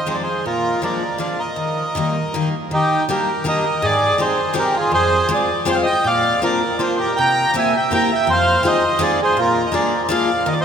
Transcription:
Already playing: D#5
0.06 F3 G#3 C4 D#4 G#4
0.11 C5 D5
0.23 G#4 C5
0.46 A#2 F4 A#4
0.82 F3 G#3 A#3 D4 A#4 D5
1.18 F3 G#3 A#3 D4 D5 F5
1.39 A#4 D#5
1.56 D#3
1.95 D#3 G3 A#3 D#4
2.34 D#3 G3 A#3 D#4
2.71 D#3 D#4 G4
3.09 G3 A#3 D4 D#4 G4 A#4
3.44 G3 A#3 D4 D#4 G4 A#4
3.48 D#5
3.82 G#2 G#4 D5
4.18 G#3 C4 D#4 G4 G#4 C5
4.53 G#3 C4 D#4 G4 G#4
4.58 G4 A#4
4.76 F4 G#4
4.92 F2 G#4 C5
5.29 G#3 C4 F4 G#4 C5
5.34 D5
5.65 G#3 C4 F4 G#4 C5
5.72 F5 G5
5.83 D#5 G5
6.04 A#2 D5 F5
6.42 A#3 C4 D4 F4 A#4 D5
6.79 A#3 C4 D4 F4 A#4 C5
6.97 G4 A#4
7.16 C3 G5 A#5
7.54 A#3 C4 E4 G4 A#4 E5
7.59 G#5
7.75 E5 G5
7.91 A#3 C4 E4 G4 A#4 G5
7.97 A#5
8.12 E5 G5
8.27 F2 C5
8.33 F5
8.63 G#3 C4 D#4 F4 G#4 C5
8.68 D#5
8.99 G#3 C4 D#4 F4 G#4
9.03 D5
9.22 G#4 C5
9.37 A#2 F4
9.41 A#4
9.66 D#5
9.72 G#3 A#3 D4 F4 G#4 A#4 D5
10.08 G#3 A#3 D4 F4 G#4 D5 F5
10.46 D#3 A#4 D#5
10.52 D5
10.61 C5

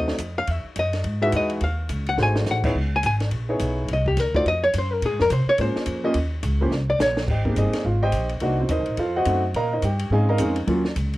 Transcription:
Already playing: D#2 A3 C4 D#4 F#4 C5 D#5
0.08 snare
0.18 F2, kick, hi-hat pedal, ride
0.38 F5
0.47 E2 E5, kick, ride
0.64 muted upright bass stroke
0.75 F#2 D#5, kick, hi-hat pedal, ride
0.93 snare, ride
1.04 G#2, kick, ride
1.22 G#3 D#4 E4 F#4 B4 E5
1.32 E2, kick, hi-hat pedal, ride
1.36 D#5
1.49 ride
1.61 D#2 F5, kick, ride
1.89 C#2, kick, hi-hat pedal, ride
2.07 F#5, ride
2.17 G#1 A3 D#4 F#4 G#4 C5, snare
2.23 G#5
2.36 snare
2.45 A1, snare, hi-hat pedal
2.51 F#5
2.64 B3 D#4 E4 G#4 C#5, kick, crash
2.75 C#2, kick
2.96 G#5
3.03 G#1 G#5, kick, hi-hat pedal, ride
3.20 snare, ride
3.31 A#1, kick, ride
3.49 B3 D#4 E4 G#4 C#5
3.60 B1, kick, hi-hat pedal, ride
3.88 C2, kick, ride
3.93 D#5
4.06 G4, kick
4.17 D2 A#4, kick, snare, hi-hat pedal, ride
4.34 A3 D#4 F4 F#4 C5 D5, kick
4.46 F2 D#5, kick, ride
4.64 C#5
4.74 F#2, kick, hi-hat pedal, ride
4.78 C5
4.93 A#4
5.02 A#2 G#4, kick, ride
5.10 G#2
5.19 F2 A#4, snare
5.30 C3 C5, kick, hi-hat pedal, ride
5.46 C#5, muted upright bass stroke
5.58 G#2 A#3 C#4 F4 G#4 C5, kick, ride
5.76 muted upright bass stroke, snare
5.86 F2, kick, hi-hat pedal, ride
6.04 A#3 C#4 F4 G4 D#5
6.14 D#2, kick, ride
6.43 C#2, kick, hi-hat pedal, ride
6.61 A#3 C#4 F4 G4 C5
6.71 C2, snare
6.90 D5
6.99 A#1 C#5, snare, hi-hat pedal
7.17 snare
7.28 G#1 G4 C5 D#5 G5, kick, crash
7.45 A#3 C4 D#4 G4 G#4 C5, kick
7.56 G1 D#4 G#4 C5 D#5, kick, hi-hat pedal, ride
7.73 snare, ride
7.85 G#1 F4 F5, kick
8.03 G4 C5 D#5 G5
8.12 A#1, kick, hi-hat pedal, ride
8.29 ride
8.40 C2 A#3 D4 D#4 F#4 C5 D#5 F#5, kick, ride
8.60 C4 D#4 F#4 C5
8.69 D#2 D#4 A#4 C5 D#5, kick, hi-hat pedal, ride
8.79 C2
8.86 A#1, ride
8.97 F2 F4 A4 C5 F5, kick, ride
9.16 F#4 C5 D#5 F#5
9.25 F#2 A3 C4 D#4 F#4, kick, hi-hat pedal, ride
9.54 A#2 A#4 D#5 F5 A#5, kick, ride
9.73 D#4 A#4 C5 D#5
9.82 G2 G4 G5, kick, hi-hat pedal, ride
9.99 ride
10.10 G#2 G#3 C4 C#4 D#4 G#4 D#5 F5 G#5, kick
10.29 A#4 D#5 F5 A#5
10.38 F2 G#3 C4 C#4 D#4, kick, hi-hat pedal, ride
10.56 ride
10.67 D#2 F#3 A#3 C#4 F4, kick, ride
10.85 snare
10.96 C#2, kick, hi-hat pedal, ride
11.13 ride

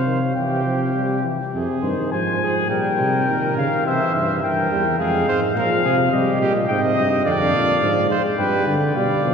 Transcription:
Already playing: C3 C5 F5
0.06 D#3
0.35 C3 E3 G4 G5
0.65 F3
0.94 G3
1.24 E3
1.53 F2 C3 G#4
1.82 G2 D#3 C5
2.12 G#2 F3 C5 G#5
2.42 G#4
2.69 A#2 G3 A#4 G5
2.99 C3
3.28 A#2 D#3
3.56 C#3 F5
3.85 C3 E3 C5 E5
4.14 G2 C5
4.42 G2 E3 A#4 G5
4.71 E2 G3
4.99 F2 G#3 G#4 F5
5.28 G#2 C5
5.56 A#2 F3 A#4 F5
5.85 C3 G#4
6.12 C3 G3 G4 D#5
6.40 A#2 G4
6.68 G#2 C3 D#5 G5
6.96 G2 D#5
7.24 F2 D3 D5 F5
7.32 G5
7.39 F5
7.53 A#2
7.81 G#2 F3
8.10 G#3 C5
8.38 G2 G3 B4 G5
8.67 D3 G5
8.95 B2 G3 D5 F5
9.24 B2 F3

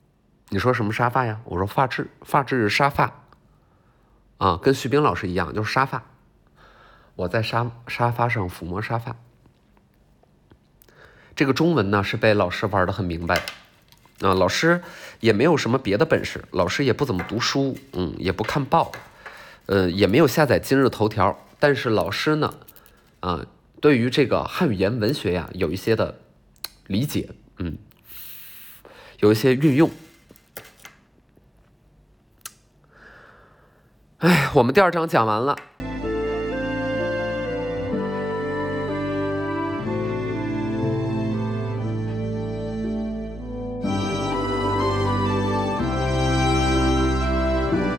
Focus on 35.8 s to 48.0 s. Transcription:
Already playing: A1 E3 A3 C4 D4 E4 C5 E5 A5
35.87 A2
35.92 A3
35.96 F4
36.01 A1 C4 A4 D5 F5
36.05 F3 D4
36.52 C5
36.98 A3 F4 D5
37.46 C4 B4
37.75 G2
37.80 B4
37.84 D4
37.89 A4 D5
37.93 G1 G2 G3 B3 B5
38.40 C4
38.88 D4 G4 D5
39.38 E4
39.69 A2
39.73 A3
39.78 C3
39.83 A1 A2 A3 D4 F#4 A4
39.87 C3 A3 C5 A5
40.35 E4
40.83 C3 C4 A4
41.33 B3 G4
41.66 A2 A3
41.75 D4
41.79 A2 A3 G4
41.83 G3 D4 A4 D5 G5
42.83 A3 D4 G4
43.37 B3
43.84 G1 G2 G3 B3 D4 G4 E5 G5 B5, tam-tam
44.10 D3
44.32 B3 B4 B5
44.59 D4
44.80 D4 G4 C5 D5 C6 D6
45.05 B4 B5
45.29 A4 A5
45.33 D5
45.57 G5
45.78 C2 C3 G3 E4 G4 C5 G5 E6
46.05 C4
46.29 G3
46.53 E4
46.75 E4 G4 C5
47.02 E4
47.23 E4 E5
47.50 G5
47.72 B1 B2 D4 B4 D5 G6

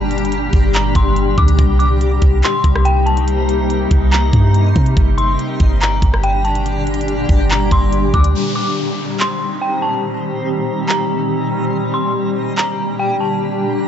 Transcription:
Already playing: G1 A#2 D3 G3 D4 G4 D5 A#5
0.11 closed hi-hat
0.18 closed hi-hat
0.25 closed hi-hat
0.32 closed hi-hat
0.53 G1, kick, open hi-hat
0.74 A#5, clap, closed hi-hat
0.95 G1 C6, kick, closed hi-hat
1.16 closed hi-hat
1.38 D2 D6, kick, closed hi-hat
1.48 closed hi-hat
1.59 C2 C3 A#3 D#4 C5 A#5, kick, closed hi-hat
1.79 D6, closed hi-hat
2.01 closed hi-hat
2.22 C2, kick, closed hi-hat
2.43 C6, clap, closed hi-hat
2.64 C2, kick, closed hi-hat
2.76 cross-stick
2.85 G5, closed hi-hat
3.06 A5, closed hi-hat
3.17 closed hi-hat
3.28 closed hi-hat
3.49 closed hi-hat
3.70 closed hi-hat
3.91 C2, kick, closed hi-hat
4.12 A#5, clap, closed hi-hat
4.33 G2, kick, closed hi-hat
4.54 closed hi-hat
4.76 C3, kick, closed hi-hat
4.86 closed hi-hat
4.96 G1 A#2 D3 G3 D4 G4 D5 A#5, kick, closed hi-hat
5.18 C6, closed hi-hat
5.39 closed hi-hat
5.60 G1, kick, closed hi-hat
5.81 A#5, clap, closed hi-hat
6.02 G1, kick, closed hi-hat
6.14 cross-stick
6.23 G5, closed hi-hat
6.45 A5, closed hi-hat
6.55 closed hi-hat
6.66 closed hi-hat
6.87 closed hi-hat
6.94 closed hi-hat
7.01 closed hi-hat
7.08 closed hi-hat
7.29 G1, kick, open hi-hat
7.50 A#5, clap, closed hi-hat
7.71 G1 C6, kick, closed hi-hat
7.92 closed hi-hat
8.14 D2 D6, kick, closed hi-hat
8.24 closed hi-hat
8.35 A#2 D#3 G3 C4 D#4 G4 C5 A#5, downlifter
8.56 D6
9.20 C6, clap
9.62 G5
9.82 A5
10.88 A#5, clap
11.73 D3 D4 G4 D5
11.94 C6
12.58 A#5, clap
12.99 G5
13.21 A5

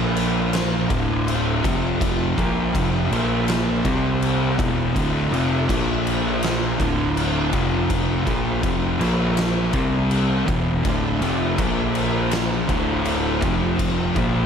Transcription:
Already playing: A#1 A#2 F3 A#3 F4 C5
0.16 crash
0.53 snare, crash
0.90 D1 D2 A2 D3, kick, crash
1.28 crash
1.64 F1 F2 C3 F3, kick, crash
2.01 kick, crash
2.36 A#1 A#2 F3 A#3, kick, crash
2.74 F1 F2 C3 F3, kick, crash
3.10 A#1 A#2 F3 A#3, crash
3.48 snare, crash
3.84 C2 C3 G3 C4, kick, crash
4.22 crash
4.55 E2 D4 A4 E5, kick
4.59 E1 B2 E3, crash
4.95 D1 D2 A2 D3, kick, crash
5.31 F1 F2 C3 F3, crash
5.68 A#1 A#2 F3 A#3 F4 C5, kick, crash
6.07 crash
6.43 snare, crash
6.79 D1 D2 A2 D3, kick, crash
7.17 crash
7.52 F1 F2 C3 F3, kick, crash
7.90 kick, crash
8.25 A#1 A#2 F3 A#3, kick, crash
8.62 F1 F2 C3 F3, kick, crash
8.99 A#1 A#2 F3 A#3, crash
9.37 snare, crash
9.73 C2 C3 G3 C4, kick, crash
10.11 crash
10.46 E1 E2 B2 E3 D4 A4 E5, kick, crash
10.84 D1 D2 A2 D3, kick, crash
11.19 F1 F2 C3 F3, crash
11.57 A#1 A#2 F3 A#3 F4 C5, kick, crash
11.95 crash
12.31 snare, crash
12.68 D1 D2 A2 D3, kick, crash
13.05 crash
13.42 F1 F2 C3 F3, kick, crash
13.79 kick, crash
14.16 A#1 A#2 F3 A#3, kick, crash

